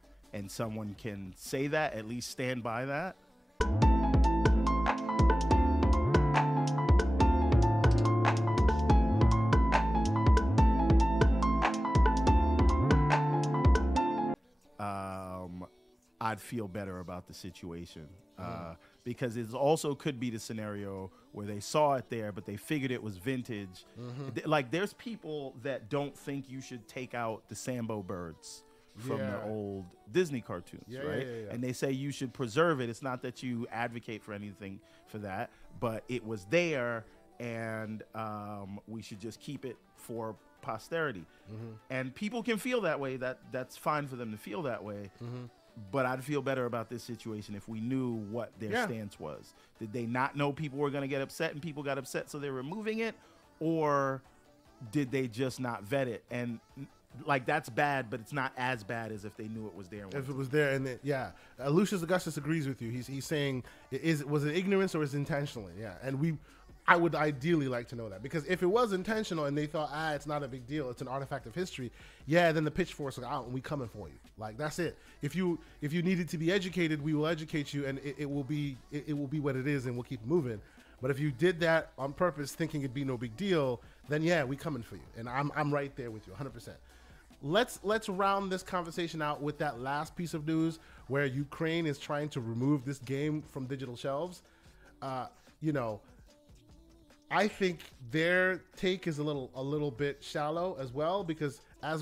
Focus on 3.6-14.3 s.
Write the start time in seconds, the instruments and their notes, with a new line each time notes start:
Already playing: 808-style bass C2, synth keys A3 C4 E4, ambient pad A3 C4 E4
3.61 cross-stick, closed hi-hat
3.72 808-style bass A2
3.81 808-style bass A1, synth keys A3 C4 E4, grand piano A5, kick, closed hi-hat
4.03 grand piano G#5
4.13 808-style bass A1, synth keys A3 C4 E4, kick
4.24 grand piano A5, closed hi-hat
4.45 808-style bass A1, kick, cross-stick, closed hi-hat
4.55 synth keys A3 C4 E4
4.67 grand piano C6, closed hi-hat
4.88 clap
4.98 closed hi-hat
5.09 grand piano B5
5.19 808-style bass A1, kick, closed hi-hat
5.30 grand piano A5, cross-stick
5.41 closed hi-hat
5.50 808-style bass D2, ambient pad D3 F4, synth keys C4 D4 F4, grand piano A5, kick, closed hi-hat
5.82 808-style bass D2, synth keys C4 D4 F4, grand piano B5, kick
5.93 grand piano C6, closed hi-hat
6.04 808-style bass D3
6.14 808-style bass D3, synth keys C4 D4 F4, grand piano B5, kick, cross-stick, closed hi-hat
6.36 grand piano A5, clap, closed hi-hat
6.55 synth keys C4 D4 F4, grand piano G#5
6.67 closed hi-hat
6.78 grand piano B5
6.89 808-style bass C2, kick
6.99 cross-stick, closed hi-hat
7.19 808-style bass D2, synth keys C4 D4 F4, grand piano A5, kick, closed hi-hat
7.41 grand piano G#5
7.51 808-style bass A2, synth keys C4 D4 F4, kick
7.62 grand piano A5, closed hi-hat
7.84 808-style bass A2, kick, cross-stick, closed hi-hat
7.91 synth keys C4 D4, closed hi-hat
7.96 synth keys F4, closed hi-hat
8.05 grand piano C6, closed hi-hat
8.26 clap
8.37 closed hi-hat
8.47 grand piano B5
8.58 808-style bass D2, kick, closed hi-hat
8.68 grand piano A5, cross-stick, open hi-hat
8.79 closed hi-hat
8.88 808-style bass A1, synth keys A3 C4 E4, ambient pad C4 E4, grand piano G#5, kick, closed hi-hat
9.10 808-style bass A2
9.20 808-style bass A2, synth keys A3 C4 E4, grand piano B5, kick
9.31 grand piano C6, closed hi-hat
9.51 808-style bass A1, synth keys A3 C4 E4, grand piano B5, kick, cross-stick, closed hi-hat
9.74 grand piano A5, clap, closed hi-hat
9.94 synth keys A3 C4 E4, grand piano G#5
10.05 808-style bass A2, closed hi-hat
10.16 grand piano B5
10.27 808-style bass C2, kick
10.37 cross-stick, closed hi-hat
10.48 808-style bass A2
10.57 808-style bass A1, synth keys A3 C4 E4, grand piano A5, kick, closed hi-hat
10.79 grand piano G#5
10.89 808-style bass A1, synth keys A3 C4 E4, kick
11.00 grand piano A5, closed hi-hat
11.22 808-style bass A1, kick, cross-stick, closed hi-hat
11.31 synth keys A3 C4 E4
11.43 grand piano C6, closed hi-hat
11.64 clap
11.74 closed hi-hat
11.85 grand piano B5
11.95 808-style bass A1, kick, closed hi-hat
12.06 grand piano A5, cross-stick
12.17 closed hi-hat
12.26 808-style bass D2, ambient pad D3 A3 F4, synth keys C4 D4 F4, grand piano A5, kick, closed hi-hat
12.58 808-style bass D2, synth keys C4 D4 F4, grand piano B5, kick
12.69 grand piano C6, closed hi-hat
12.80 808-style bass D3
12.90 808-style bass D3, synth keys C4 D4 F4, grand piano B5, kick, cross-stick, closed hi-hat
13.12 grand piano A5, clap, closed hi-hat
13.32 synth keys C4 D4 F4, grand piano G#5
13.43 closed hi-hat
13.54 grand piano B5
13.65 808-style bass C2, kick
13.75 cross-stick, closed hi-hat
13.95 synth keys C4 D4 F4, grand piano A5, closed hi-hat
14.18 grand piano G#5
14.27 synth keys C4 D4 F4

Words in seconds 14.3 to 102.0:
um, I'd feel better about the situation. Uh, because it also could be the scenario where they saw it there, but they figured it was vintage. Th- Like, there's people that don't think you should take out the Sambo birds from Yeah. the old Disney cartoons, Yeah, right? yeah. And they say you should preserve it. It's not that you advocate for anything for that, but it was there, and um, we should just keep it for posterity. Mm-hmm. And people can feel that way. That that's fine for them to feel that way. Mm-hmm. But I'd feel better about this situation if we knew what their stance was. Did they not know people were going to get upset, and people got upset, so they're removing it, or did they just not vet it? And like that's bad, but it's not as bad as if they knew it was there. If it was there, and it, yeah, uh, Lucius Augustus agrees with you. He's he's saying is was it ignorance or is it intentionally? Yeah, and we, I would ideally like to know that because if it was intentional and they thought ah it's not a big deal, it's an artifact of history. Yeah, then the pitchforks are out and we coming for you. Like that's it. If you if you needed to be educated, we will educate you, and it, it will be it, it will be what it is, and we'll keep moving. But if you did that on purpose, thinking it'd be no big deal, then yeah, we coming for you, and I'm I'm right there with you, 100. percent let's let's round this conversation out with that last piece of news where Ukraine is trying to remove this game from digital shelves. Uh, you know, I think their take is a little a little bit shallow as well because as